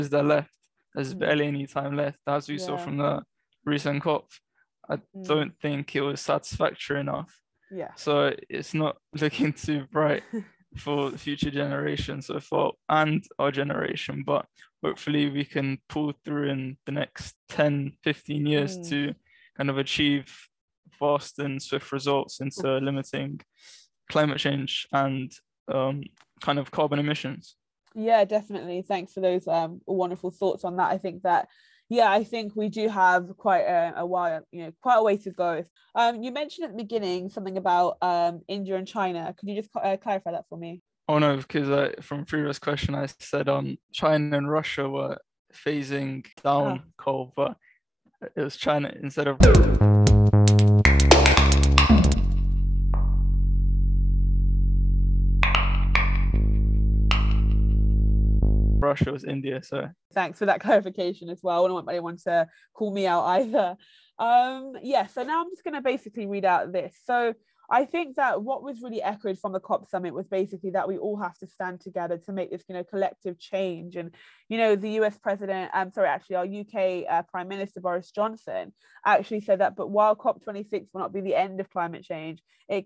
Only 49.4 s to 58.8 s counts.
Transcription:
Already playing: analog synth bass G#1
49.43 kick, closed hi-hat, mid tom
49.55 kick, closed hi-hat
49.81 analog synth bass G#2
50.07 kick, closed hi-hat
50.33 analog synth bass G#2
50.48 closed hi-hat
50.59 closed hi-hat
50.85 analog synth bass C#2, finger snap
51.00 closed hi-hat
51.11 snare, closed hi-hat
51.26 finger snap
51.37 analog synth bass C#2, finger snap
51.52 closed hi-hat
51.63 closed hi-hat
51.78 finger snap
51.89 analog synth bass C#2, mid tom
52.04 analog synth bass C#2, closed hi-hat
52.12 analog synth bass F#1, closed hi-hat
52.20 closed hi-hat
52.94 finger snap
55.43 finger snap
55.55 finger snap
55.95 finger snap
56.33 analog synth bass G#1
57.11 finger snap
58.42 analog synth bass G#1

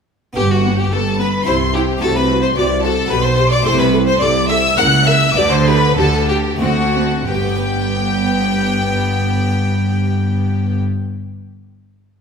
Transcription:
0.33 harpsichord B3 D4 G4, viola section B3, violin G4, violin section G4 G5
0.37 double bass section G1, harpsichord G2, cello section G2
0.50 violin section F#4 F#5, violin F#4
0.65 viola section B3
0.78 violin section G4 G5, violin G4
0.92 double bass section G1, cello section G2, harpsichord G2, viola section B3, violin section A4 A5, violin A4
1.19 viola section B3, violin section B4 B5, violin B4
1.43 harpsichord C4 E4 G4, violin C5, violin section C5
1.47 double bass section C2, harpsichord C3, cello section C3, viola section E4, violin section C6
1.74 viola section E4, violin section G4 G5, violin G4
1.98 harpsichord A3 D4 F#4, violin section A4 A5, violin A4
2.02 double bass section C2, cello section C3, harpsichord C3, viola section F#4
2.15 violin section B4 B5, violin B4
2.30 viola section F#4
2.42 violin section C5 C6, violin C5
2.56 double bass section C2, harpsichord C3, cello section C3, viola section F#4, violin section D5 D6, violin D5
2.83 viola section F#4, violin section A4 A5, violin A4
3.06 harpsichord B3 D4 G4, violin section B4
3.10 double bass section B1, cello section B2, harpsichord B2, viola section G4, violin B4, violin section B5
3.23 violin section C5 C6, violin C5
3.39 viola section G4
3.51 violin D5, violin section D5 D6
3.61 harpsichord A3 C4 E4, violin C5
3.65 double bass section C2, harpsichord C3, cello section C3, viola section A4, violin section C5 C6
3.79 violin B4, violin section B4 B5
3.93 viola section A4
4.07 violin C5, violin section C5 C6
4.20 double bass section C2, harpsichord C3, cello section C3, viola section A4, violin D5, violin section D5 D6
4.49 viola section A4, violin E5, violin section E5 E6
4.76 double bass section C#2, harpsichord C#3 A#3 E4, cello section C#3, viola section A#4, violin section F#5 F#6, violin F#5
5.07 viola section A#4, violin E5, violin section E5 E6
5.33 double bass section D2, harpsichord D3 B3 D4, viola section G4, violin section D5 D6, violin D5
5.38 cello section D3
5.51 violin section C5 C6, violin C5
5.66 viola section G4, violin section B4 B5, violin B4
5.96 double bass section D2, harpsichord D3, cello section D3, viola section G4, violin section A4 A5, violin A4
6.28 violin section G4 G5, violin G4, viola section G4
6.56 harpsichord A3 C4 D4
6.60 double bass section D2, harpsichord D3, cello section D3, viola section C4, violin section F#4 F#5, violin F#4
6.94 viola section C4
7.27 double bass section G1, harpsichord G2, cello section G2, viola section B3, violin section G4 G5, violin G5
7.35 harpsichord G3
7.42 harpsichord B3
7.49 harpsichord D4
7.56 harpsichord B4

